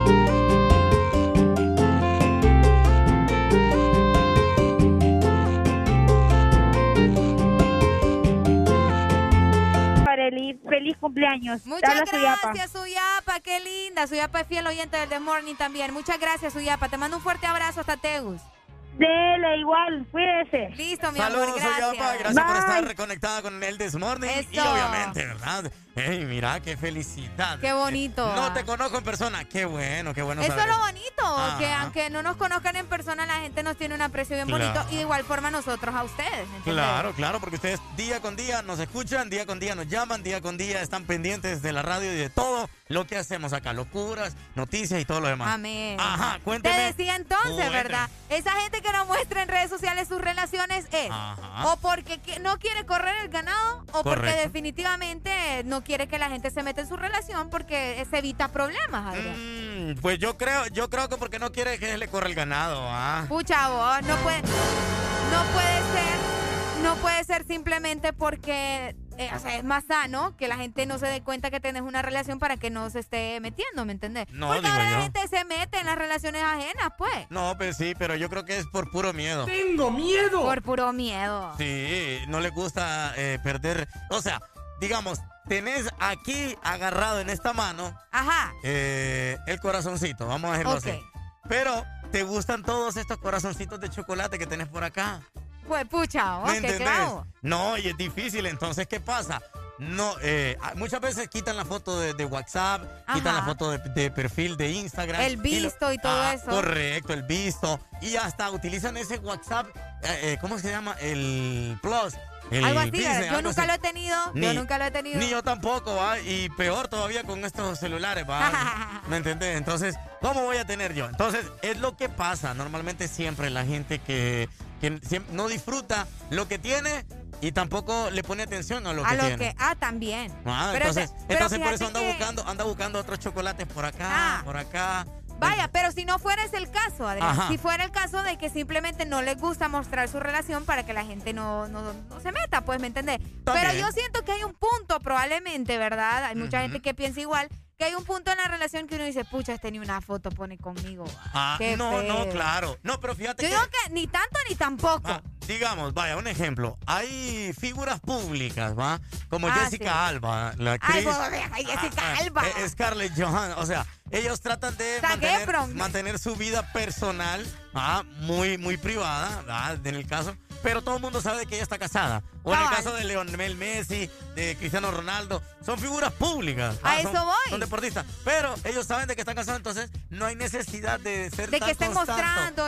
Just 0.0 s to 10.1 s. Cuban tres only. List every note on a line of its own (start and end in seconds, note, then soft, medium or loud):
0.00 0.26 A#4 medium
0.27 0.69 D5 medium
0.70 0.91 F4 medium
0.91 1.13 A#4 medium
1.13 1.55 D5 medium
1.56 1.77 F5 medium
1.77 2.19 F4 medium
2.20 2.42 C5 medium
2.42 2.63 A4 medium
2.63 2.85 C5 medium
2.85 3.27 F4 medium
3.28 3.70 A#4 medium
3.71 4.13 D5 medium
4.14 4.36 F4 medium
4.36 4.57 A#4 medium
4.57 5.00 D5 medium
5.01 5.22 F5 medium
5.21 5.64 F4 medium
5.65 5.86 C5 medium
5.86 6.07 A4 medium
6.08 6.29 C5 medium
6.30 6.72 F4 medium
6.73 7.15 A#4 medium
7.16 7.58 D5 medium
7.59 7.80 F4 medium
7.81 8.02 A#4 medium
8.02 8.44 D5 medium
8.45 8.66 F5 medium
8.66 9.08 F4 medium
9.10 9.31 C5 medium
9.32 9.52 A4 medium
9.53 9.74 C5 medium
9.74 10.06 F4 medium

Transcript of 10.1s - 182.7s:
Arely. Feliz cumpleaños. Muchas Dale a Suyapa. gracias, Suyapa, qué linda. Suyapa es fiel oyente del The Morning también. Muchas gracias, Suyapa. Te mando un fuerte abrazo hasta Tegus. Dele, igual, cuídese. Listo, mi Saludos, amor, gracias. Suyapa. Gracias por estar reconectada con el This Morning. Y obviamente, ¿verdad? Ey, mira, qué felicidad. Qué bonito. No te conozco en persona. Qué bueno, qué bueno Eso es lo bonito, que aunque no nos conozcan en persona, la gente nos tiene un aprecio bien Claro. bonito y de igual forma nosotros a ustedes. Claro, claro, porque ustedes día con día nos escuchan, día con día nos llaman, día con día están pendientes de la radio y de todo lo que hacemos acá, locuras, noticias y todo lo demás. Amén. Ajá, Te cuénteme. decía entonces. ¿verdad? Esa gente que no muestra en redes sociales sus relaciones es Ajá. o porque no quiere correr el ganado o porque definitivamente no quiere que la gente se meta en su relación porque se evita problemas, Adrián. Mm, Pues yo creo, yo creo que porque no quiere que le corra el ganado, ¿ah? Pucha, vos, no puede, no puede ser, no puede ser simplemente porque, eh, o sea, es más sano que la gente no se dé cuenta que tenés una relación para que no se esté metiendo, ¿me entendés? No, porque digo ahora la gente se mete en las relaciones ajenas, pues. No, pues sí, pero yo creo que es por puro miedo. Tengo miedo. Por puro miedo. Sí, no le gusta eh, perder, o sea, digamos, tenés aquí agarrado en esta mano Ajá. eh, el corazoncito, vamos a decirlo Ok. así. Pero te gustan todos estos corazoncitos de chocolate que tenés por acá. Pues pucha, ¿Me entendés? No, y es difícil. Entonces, ¿qué pasa? No, eh, muchas veces quitan la foto de, de WhatsApp, quitan la foto de, de perfil de Instagram. El y lo- visto y todo Ah, eso. Correcto, el visto. Y hasta utilizan ese WhatsApp, eh, eh, ¿cómo se llama? El Plus. El algo así, yo algo nunca así. lo he tenido, yo Ni- nunca lo he tenido. Ni yo tampoco, ¿va? Y peor todavía con estos celulares, ¿va? ¿Me entendés? Entonces, ¿cómo voy a tener yo? Entonces, es lo que pasa. Normalmente siempre la gente que, no disfruta lo que tiene y tampoco le pone atención a lo a que lo tiene. que, ah, también. Ah, Pero entonces, te- pero entonces por eso anda que- buscando, anda buscando otros chocolates por acá, Ah. por acá. Vaya, pero si no fuera ese el caso, Adrián, Ajá. si fuera el caso de que simplemente no les gusta mostrar su relación para que la gente no, no, no se meta, pues, ¿me entendés? Pero yo siento que hay un punto, probablemente, ¿verdad? Hay mucha gente que piensa igual, que hay un punto en la relación que uno dice, pucha, este ni una foto pone conmigo. Ah, Qué no, no, claro. No, pero fíjate Yo que... digo que ni tanto ni tampoco. Ah, digamos, vaya, un ejemplo. Hay figuras públicas, ¿va? Como Ah, Jessica sí. Alba, la actriz. ay, Jessica Ah, Alba. eh, Scarlett Johansson. O sea, ellos tratan de mantener su vida personal ah, muy, muy privada, ah, en el caso. Pero todo el mundo sabe que ella está casada. O en el caso de Leonel Messi, de Cristiano Ronaldo, son figuras públicas. A ah, eso son, voy. Son deportistas. Pero ellos saben de que están casados, entonces no hay necesidad de ser De que estén mostrando